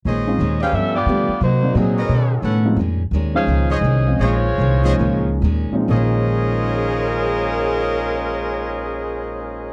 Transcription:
X:1
M:4/4
L:1/8
Q:"Swing" 1/4=159
K:Bbm
V:1 name="Trumpet section"
[Acde]3 [=G_c=d=g]3 z2 | z3 [B_cde]3 [=A=B^c^f]2 | z4 z [Acde] z2 | [Acde] z2 [Acde] z4 |
[Acde]8- | [Acde]8 |]
V:2 name="Saxophone section"
z3 [DAcf] [DF=A=e] [=B,F=G=d]3 | [B,EGc]2 [G,CEA]4 z2 | z3 [DAcf]2 [DAce]3 | [A,Fcd]6 z2 |
[A,DFB]8- | [A,DFB]8 |]
V:3 name="Grand piano"
z [A,CDEF] z4 [=G,=A,=B,=D=G] z | z [G,B,CE=d]3 z3 [F,A,C^C^D] | z3 [F,A,DEc]3 z [F,A,CDF] | z3 [F,A,B,DE]3 z [B,,F,A,CDE] |
[B,,F,A,DEc]8- | [B,,F,A,DEc]8 |]
V:4 name="Steel-string acoustic guitar" clef=bass
[B,,E,A,D] z [B,,E,A,D] z [=G,,F,=B,=D] z [G,,F,B,D] z | [C,G,B,E] z [C,G,B,E] z [=B,,^D,=A,^C] z [B,,D,A,C] z | [B,,E,A,D] z [B,,E,A,D] z [B,,E,A,D] z [B,,E,A,D] z | [B,,E,A,D] z [B,,E,A,D] z [B,,E,A,D] z [B,,E,A,D] z |
[B,,E,A,]8- | [B,,E,A,]8 |]
V:5 name="Upright bass" clef=bass
B,,,2 E,,2 =G,,2 =D, z | C,2 B,,2 =B,,2 =A,,2 | F,,2 E,,2 D,,2 C,,2 | B,,,2 C,,2 D,,2 E,, z |
B,,,8- | B,,,8 |]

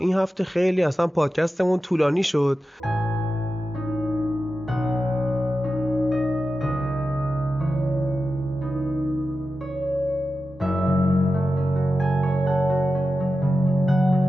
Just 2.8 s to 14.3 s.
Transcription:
X:1
M:4/4
L:1/16
Q:1/4=63
K:C#m
V:1 name="Harp"
[eg]8 f6 d2 | d4 c8 c4 | [K:F#m] e6 g2 f6 f2 |]
V:2 name="Harp"
[A,,,E]4 [CD]4 B,,,4 [CD]4 | C,,4 E,4 [B,D]8 | [K:F#m] [F,,,F,,] C, F, A, C F A c A F C F, C, F, C, F, |]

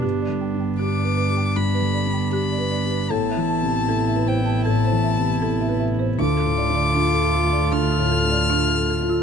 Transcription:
X:1
M:4/4
L:1/16
Q:1/4=78
K:Ddor
V:1 name="Violin"
z4 d'4 b4 b4 | a6 g2 a6 z2 | d'8 f'8 |]
V:2 name="Marimba"
G d g g G d B g G B d g G d d B | A e a a A e c a A c e a A e e c | D A d d D A F d D F A d D A A F |]
V:3 name="Viola"
D16 | E16 | F16 |]
V:4 name="Felt piano"
(3G,,2 D,2 D2 (3G2 B2 G2 (3G,,2 D,2 D2 (3G2 B2 G2 | (3A,,2 E,2 C,2 (3E2 B2 E2 (3A,,2 E,2 C,2 (3E2 B2 E2 | (3D,,2 A,,2 D2 (3F2 A2 F2 (3D,,2 A,,2 D2 (3F2 A2 F2 |]
V:5 name="Cello"
B,16 | B,16 | A,16 |]
V:6 name="Double bass" clef=bass
G,,,16 | A,,,16 | D,,16 |]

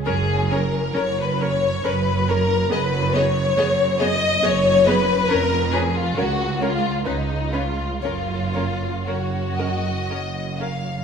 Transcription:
X:1
M:3/4
L:1/16
Q:1/4=68
K:F#
V:1 name="Violin section"
c2 c2 c2 c2 c2 c2 | d2 d2 d2 d2 d2 d2 | c2 c2 c2 c2 c2 c2 | c2 c2 c2 d4 e2 |]
V:2 name="Violin section"
G2 A2 c B c2 B2 A2 | B2 c4 d2 c2 B2 | A2 G E F2 E2 D2 E2 | E4 F6 z2 |]
V:3 name="Viola section"
[CA]2 [CA]2 [CA]2 [CA]2 [CA]2 [CA]2 | [B,G]2 [B,G]2 [B,G]2 [B,G]2 [B,G]2 [B,G]2 | [CB]2 [CB]2 [CA]2 [CA]2 [CB]2 [CB]2 | [CA]2 [CA]2 [CA]2 [CA]2 [CA]2 [CA]2 |]
V:4 name="Cello section" clef=bass
F,,4 F,,4 F,,4 | F,,4 F,,4 F,,4 | E,,4 C,,4 C,,4 | F,,4 F,,4 F,,4 |]
V:5 name="Double bass section" clef=bass
F,,,4 F,,,4 F,,,4 | F,,,4 F,,,4 F,,,4 | E,,,4 C,,4 C,,4 | F,,,4 F,,,4 F,,,4 |]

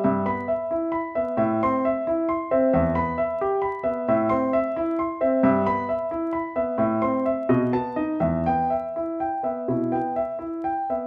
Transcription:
X:1
M:12/8
L:1/8
Q:3/8=88
K:Em
V:1 name="Grand piano"
[G,,e] [B,b] e E b [B,e] [A,,e] [Cc'] e E c' [Ce] | [E,,e] [B,b] e G b [B,e] [A,,e] [Cc'] e E c' [Ce] | [G,,e] [B,b] e E b [B,e] [A,,e] [Cc'] e [B,,^d] [B,a] [^Dd] | [E,,e] [B,g] e E g [B,e] [B,,E] [B,g] e E g [B,e] |]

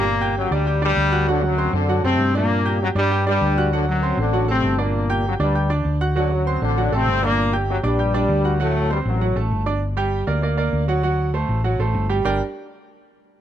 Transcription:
X:1
M:4/4
L:1/8
Q:1/4=197
K:Gm
V:1 name="Grand piano"
z [Ggg']2 [Ddd'] [Ggg'] [Ddd']2 [^F^f^f'] | [^F,^F^f]2 [Ccc']2 [F,Ff] [A,Aa]2 [Ddd']- | [Ddd'] [Ggg']2 [Ddd'] [Ggg'] [Ddd']2 [^F^f^f'] | [^F,^F^f]2 [Ccc']2 [F,Ff] [A,Aa]2 [Ddd']- |
[Ddd'] [Ggg']2 [Ddd'] [Ggg'] [Ddd']2 [^F^f^f'] | [^F,^F^f]2 [Ccc']2 [F,Ff] [A,Aa]2 [Ddd']- | [Ddd'] [Ggg']2 [Ddd'] [Ggg'] [Ddd']2 [^F^f^f'] | [^F,^F^f]2 [Ccc']2 [F,Ff] [A,Aa]2 [Ddd'] |
z [G,Gg]2 [B,Bd] [B,Bd] [B,Bd]2 [^F,^F^f] | [^F,^F^f]2 [A,Ac]2 [F,Ff] [A,Ac]2 [G,Gg] | [G,DGBdg] z6 z |]
V:2 name="Trombone section" clef=bass
[B,,B,]2 [^F,,^F,] [G,,G,]2 [G,,G,]3 | [D,D] [^F,,^F,]2 [D,D]2 [C,C]2 [B,,B,]- | [B,,B,]2 [^F,,^F,] [G,,G,]2 [G,,G,]3 | [D,D] [^F,,^F,]2 [D,D]2 [C,C]2 [B,,B,]- |
[B,,B,]2 [^F,,^F,] [G,,G,]2 z3 | [D,D] [^F,,^F,]2 [D,D]2 [C,C]2 [B,,B,]- | [B,,B,] z [^F,,^F,] [G,,G,]4- [G,,G,] | [A,,A,]2 [G,,G,] [^F,,^F,]2 z3 |
z8 | z8 | z8 |]
V:3 name="Fingered electric bass" clef=bass
G,,,3 D,,3 D,,2- | D,,3 ^F,,2 F,, G,,2- | G,,3 G,,3 D,,2- | D,,3 A,,,3 G,,,2- |
G,,,3 D,,3 D,,2- | D,,3 A,,,2 A,,, G,,,2- | G,,,3 B,,,3 D,,2- | D,,3 A,,,2 A,,, G,,,2- |
G,,,3 D,,3 D,,2- | D,,3 A,,,2 A,,, G,,,2 | G,,, z6 z |]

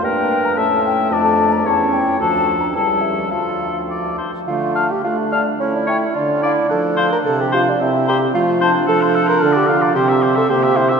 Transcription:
X:1
M:2/4
L:1/16
Q:1/4=110
K:Dm
V:1 name="Flute"
g3 b a2 g2 | a3 b a2 g2 | a3 b a2 e2 | f6 z2 |
z2 a z3 a z | z2 g z3 f z | z2 f z3 f z | z2 b z3 a z |
[K:Cmix] a c' a c' b d' b d' | g c' g c' g c' g c' |]
V:2 name="Oboe"
B4 e4 | d4 ^c4 | A4 A4 | A4 d2 c2 |
z2 f z3 f z | z2 ^c z3 d z | z2 c z3 c z | z2 c z3 c z |
[K:Cmix] A c A c f d f d | c e c e c e c e |]
V:3 name="Bassoon"
G,,4 A,,4 | F,,4 E,,4 | D,,4 ^C,,4 | D,,6 z2 |
F3 G F2 D2 | ^C D E2 D4 | A3 B A G F D | E2 G2 F4 |
[K:Cmix] A3 B A G F2 | G3 A G2 E G |]
V:4 name="Clarinet"
D4 ^C4 | D4 E4 | D4 E4 | F6 z2 |
A,4 D4 | E4 F2 E2 | D8 | C4 A,2 D2- |
[K:Cmix] D8 | C4 B,2 z2 |]
V:5 name="French horn" clef=bass
B,4 A,4- | A,4 ^C4 | F,4 G,4 | F,6 z2 |
D,4 A,4 | A,4 D,4 | F,4 C,4 | C,4 F,4 |
[K:Cmix] F,4 D,4 | C,4 C,4 |]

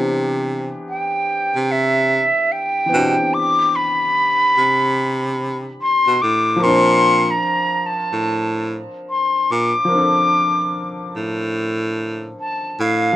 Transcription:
X:1
M:4/4
L:1/16
Q:"Swing 16ths" 1/4=73
K:Bb
V:1 name="Flute"
z4 g4 =e4 g4 | d'2 =b8- b z c'2 d'2 | c'3 b3 a4 z2 c'2 d'2- | d'6 z6 a2 f2 |]
V:2 name="Upright piano"
[=E,=B,CDG]12- [E,B,CDG]2 [E,B,CDG]2- | [=E,=B,CDG]12- [E,B,CDG]2 z2 | [F,CDBc]16 | [F,CDAB]16 |]
V:3 name="Baritone saxophone" clef=bass
C,4 z3 C,4 z3 =B,, z | z6 C,6 z =B,, A,,2 | B,,4 z3 A,,4 z3 B,, z | z6 A,,6 z2 A,,2 |]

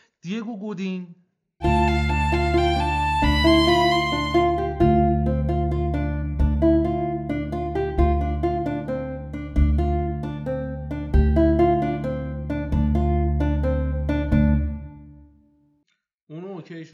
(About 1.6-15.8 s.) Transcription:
X:1
M:7/8
L:1/8
Q:1/4=133
K:Ddor
V:1 name="Violin"
a f a f g a2 | b c' b c'2 z2 | z6 z | z6 z |
z6 z | z6 z | z6 z | z6 z |
z6 z |]
V:2 name="Nylon-string guitar"
F2 D F F D2 | D E F2 D F G | F2 C F F D2 | D E F2 D F G |
F D F D C2 D | D F2 D C2 D | G E F D C2 D | D F2 D C2 D |
D z6 |]
V:3 name="Upright bass" clef=bass
D,,6- D,, | D,,6- D,, | D,,6- D,, | D,,6- D,, |
D,,6- D,, | D,,6- D,, | D,,6- D,, | D,,6- D,, |
D,, z6 |]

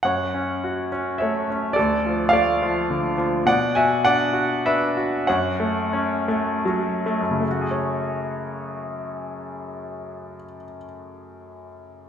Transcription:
X:1
M:3/4
L:1/8
Q:1/4=95
K:F#m
V:1 name="Grand piano"
[cf]3 z [ce]2 | [Ad]2 [d=f]3 z | [df] [eg] [df]2 [Be]2 | [cf]4 z2 |
z6 | z6 |]
V:2 name="Grand piano"
F,, C F C A, C | D,, =F, A, F, D, F, | B,, F D F D F | F,, A, C A, F, A, |
[F,,C,A,FGc]6- | [F,,C,A,FGc]6 |]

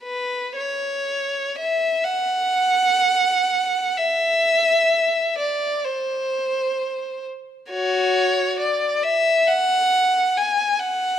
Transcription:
X:1
M:4/4
L:1/8
Q:1/4=64
K:F#m
V:1 name="Violin"
B c2 e f4 | e3 d =c3 z | [Fc]2 d e f2 g f |]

